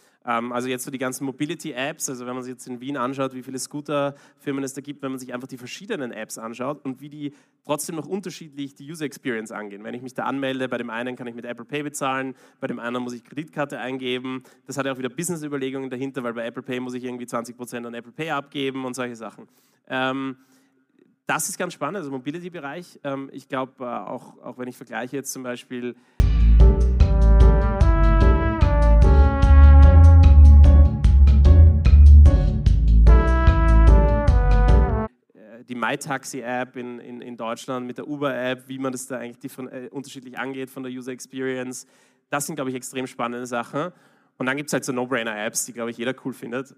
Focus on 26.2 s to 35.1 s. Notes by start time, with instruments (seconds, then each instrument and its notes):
26.20 sub bass A1, kick, cabasa
26.40 tonewheel organ A2, closed hi-hat
26.60 sub bass B1, tonewheel organ D3 G3 A3, grand piano D4 G4 A4, kick, closed hi-hat, cabasa
26.81 cabasa
27.00 sub bass A1, trombone G3, kick, cross-stick, closed hi-hat
27.22 tonewheel organ A2, closed hi-hat, cabasa
27.40 tonewheel organ D3 G3 A3, grand piano D4 G4 A4, kick, closed hi-hat, cabasa
27.62 tonewheel organ A2, closed hi-hat
27.81 sub bass G1, trombone E4, kick, closed hi-hat, cabasa
28.02 tonewheel organ A2, closed hi-hat
28.21 sub bass B1, tonewheel organ D3 G3 A3, grand piano D4 G4 A4, kick, closed hi-hat, cabasa
28.43 tonewheel organ A2
28.61 sub bass A1, trombone D4, kick, cross-stick, closed hi-hat
28.82 tonewheel organ A2, closed hi-hat, cabasa
28.97 trombone D4
29.02 sub bass C#2, tonewheel organ D3 G3 A3, trombone C#4, grand piano D4 G4 A4, kick, open hi-hat, cabasa
29.24 tonewheel organ A2, closed hi-hat
29.42 sub bass D2, kick, closed hi-hat, cabasa
29.63 tonewheel organ D2 A2, closed hi-hat
29.82 sub bass E2, tonewheel organ D3 F#3 C#4, grand piano D4 F#4 C#5, kick, closed hi-hat, cabasa
30.04 closed hi-hat, cabasa
30.23 sub bass D2, kick, cross-stick, closed hi-hat
30.45 tonewheel organ D2 A2, closed hi-hat, cabasa
30.64 tonewheel organ D3 F#3 C#4, grand piano D4 F#4 C#5, kick, closed hi-hat, cabasa
30.85 tonewheel organ D2 A2, closed hi-hat
31.04 sub bass C#2, kick, closed hi-hat, cabasa
31.27 tonewheel organ D2 A2, cross-stick, closed hi-hat
31.45 sub bass E2, tonewheel organ D3 F#3 C#4, grand piano D4 F#4 C#5, kick, closed hi-hat, cabasa
31.67 tonewheel organ D2 A2
31.85 sub bass D2, kick, cross-stick, closed hi-hat
32.06 tonewheel organ D2 A2, closed hi-hat, cabasa
32.26 sub bass G1, tonewheel organ D3 F#3 C#4, grand piano D4 F#4 C#5, kick, open hi-hat, cabasa
32.47 tonewheel organ D2 A2, closed hi-hat
32.66 sub bass A1, kick, closed hi-hat, cabasa
32.88 tonewheel organ A2, closed hi-hat
33.07 sub bass B1, tonewheel organ D3 G3 A3, grand piano D4 G4 A4, trombone E4, kick, open hi-hat, cabasa
33.28 cabasa
33.47 sub bass A1, kick, cross-stick, closed hi-hat
33.68 tonewheel organ A2, closed hi-hat, cabasa
33.87 tonewheel organ D3 G3 A3, grand piano D4 G4 A4, trombone D4, kick, closed hi-hat, cabasa
34.09 tonewheel organ A2, closed hi-hat
34.28 sub bass G1, trombone B3, kick, closed hi-hat, cabasa
34.49 tonewheel organ A2, cross-stick, closed hi-hat
34.68 sub bass B1, tonewheel organ D3 G3 A3, grand piano D4 G4 A4, kick, closed hi-hat, cabasa
34.89 tonewheel organ A2, trombone A3